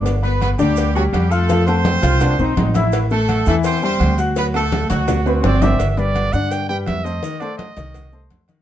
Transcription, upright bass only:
\new Staff \with { instrumentName = "Upright bass" } { \clef bass \time 4/4 \key g \major \tempo 4 = 167 g,,4. d,4. f,4~ | f,4. c,4 b,,8 a,,4~ | a,,4. e,4. d,4~ | d,4. d,4. g,,4 |
g,,4. g,4. f,4 | r4. c,4. f,4 | }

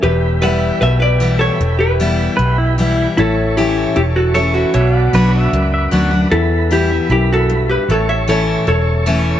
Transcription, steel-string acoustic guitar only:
\new Staff \with { instrumentName = "Steel-string acoustic guitar" } { \time 4/4 \key e \dorian \tempo 4 = 153 << { r4 <e g b e'>4 r4 <e g b e'>4 | r4 <e g b e'>4 r4 <e g b e'>4 | r4 <e a cis' e'>4 r4 <e a cis' e'>4 | r4 <fis b d' fis'>4 r4 <fis b d' fis'>8 <d' fis'>8 |
r4 <e g b e'>8 <b e'>8 r2 | r4 <e a cis' e'>4 r4 <e a cis' e'>4 | } \\ { e,2 b,2 | e,2 b,2 | a,2 e,2 | b,2 fis,2 |
e,2 fis,4 g,4 | a,2 e,2 | } >> }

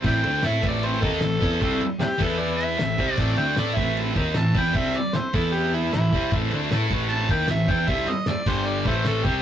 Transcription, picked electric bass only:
\new Staff \with { instrumentName = "Picked electric bass" } { \clef bass \time 4/4 \key a \minor \tempo 4 = 153 a,,8 d,8 a,8 a,,4 dis,8 a,,8 e,8 | c,8 r4 e,4. a,,8 c,8 | a,,8 d,8 a,8 a,,4 dis,8 a,,8 e,8 | c,8 r4 e,4. a,,8 c,8 |
a,,8 d,8 a,8 a,,4 dis,8 a,,8 e,8 | c,8 r4 g,,4 a,,4 c,8 | }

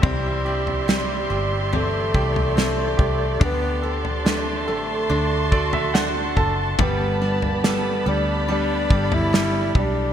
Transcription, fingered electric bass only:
\new Staff \with { instrumentName = "Fingered electric bass" } { \clef bass \time 4/4 \key g \major \tempo 4 = 71 c,4. g,,4 c,4 c,8 | d,4. a,,8 d,4. fis,,8 | g,,4. d,4 g,,4 b,,8 | }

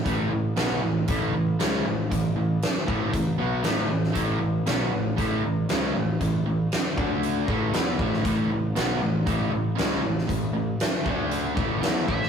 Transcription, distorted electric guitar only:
\new Staff \with { instrumentName = "Distorted electric guitar" } { \clef bass \time 4/4 \key a \major \tempo 4 = 117 <a, e a>8 <a, e>8 <b, fis b>8 <a, e>8 <a, e a>8 <a, e>8 <cis gis cis'>8 <a, e>8 | <a, e>8 <a, e>8 r8 <a, e a>8 <a, e>8 <b, fis b>8 <a, e a>8 <a, e>8 | <a, e a>8 <a, e>8 <b, fis b>8 <a, e>8 <a, e a>8 <a, e>8 <cis gis cis'>8 <a, e>8 | <a, e>8 <a, e>8 r8 <d a d'>4 <a, e a>8 <e b e'>8 <a, e a>8 |
<a, e a>8 <a, e>8 <b, fis b>8 <a, e>8 <a, e a>8 <a, e>8 <cis gis cis'>8 <a, e>8 | <a, e>8 <a, e>8 r8 <d a d'>4 <a, e a>8 <e b e'>8 <a, e a>8 | }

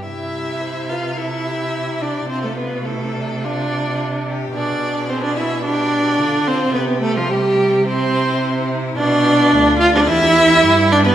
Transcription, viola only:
\new Staff \with { instrumentName = "Viola" } { \time 4/4 \key c \major \tempo 4 = 108 e'4. f'8 e'4. d'8 | c'16 a16 b8 a4 d'4. r8 | d'4 c'16 d'16 e'8 d'4. c'8 | b8 a16 f16 g4 c'4. r8 |
d'4. f'16 d'16 e'4. d'16 b16 | }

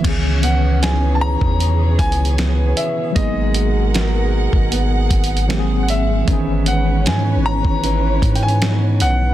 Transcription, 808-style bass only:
\new Staff \with { instrumentName = "808-style bass" } { \clef bass \time 4/4 \key cis \dorian \tempo 4 = 77 cis,4.~ cis,16 e,8. cis,4 r8 | gis,,4.~ gis,,16 gis,,8. gis,,4. | gis,,4 gis,16. gis,,16. gis,,8. gis,4 b,,8 | }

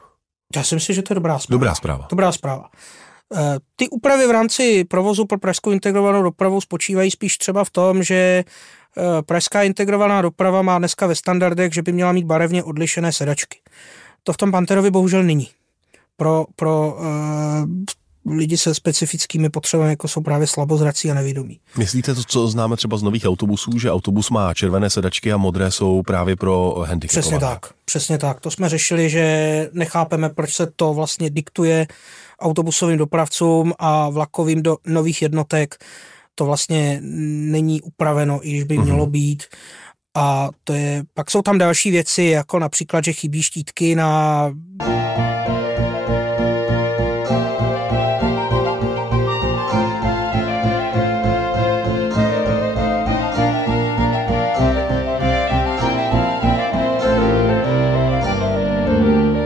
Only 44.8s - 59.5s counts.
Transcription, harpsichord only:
<<
  \new Staff \with { instrumentName = "Harpsichord" } { \time 4/4 \key f \major \tempo 4 = 98 <bes d' f'>1 | <c' g' c''>1 | <c' f' c''>1 | <ees' f' c''>2 <d' f' bes'>2 |
<c' g'>2 <c' e' g'>2 | <c' f' a'>2 <bes d' bes'>2 | }
  \new Staff \with { instrumentName = "Harpsichord" } { \clef bass \time 4/4 \key f \major bes,8 bes,8 bes,8 bes,8 bes,8 bes,8 bes,8 bes,8 | bes,8 bes,8 bes,8 bes,8 bes,8 bes,8 bes,8 bes,8 | a,8 a,8 a,8 a,8 a,8 a,8 a,8 a,8 | a,8 a,8 a,8 a,8 bes,8 bes,8 bes,8 bes,8 |
c8 c8 c8 c8 bes,8 bes,8 bes,8 bes,8 | a,4 c4 g,4 d,4 | }
>>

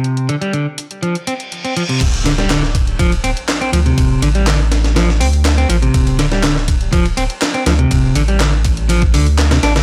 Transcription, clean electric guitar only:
\new Staff \with { instrumentName = "Clean electric guitar" } { \clef bass \time 4/4 \key d \minor \tempo 4 = 122 c8 d16 g16 d16 r8. f16 r16 c'16 r8 c'16 f16 c16 | r8 d16 g16 d16 r8. f16 r16 c'16 r8 c'16 f16 c16~ | c8 d16 g16 d16 r8. f16 r16 c'16 r8 c'16 f16 c16~ | c8 d16 g16 d16 r8. f16 r16 c'16 r8 c'16 f16 c16~ |
c8 d16 g16 d16 r8. f16 r16 d16 r8 c16 d'16 d16 | }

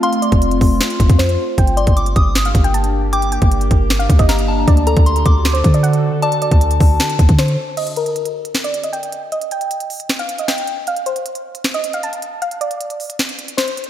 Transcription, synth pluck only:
\new Staff \with { instrumentName = "Synth pluck" } { \time 4/4 \key d \phrygian \tempo 4 = 155 f''8 d''2~ d''8 c''4 | g''8 d''4.~ d''16 f''8 g''16 a''8 r8 | g''8 g''4.~ g''16 f''8 ees''16 f''8 r8 | d''8 a'4.~ a'16 c''8 d''16 fis''8 r8 |
d''8 d''2~ d''8 c''4 | ees''8 bes'4.~ bes'16 d''8 ees''16 g''8 r8 | ees''8 g''4.~ g''16 f''8 ees''16 g''8 r8 | f''8 c''4.~ c''16 ees''8 f''16 a''8 r8 |
f''8 d''2~ d''8 c''4 | }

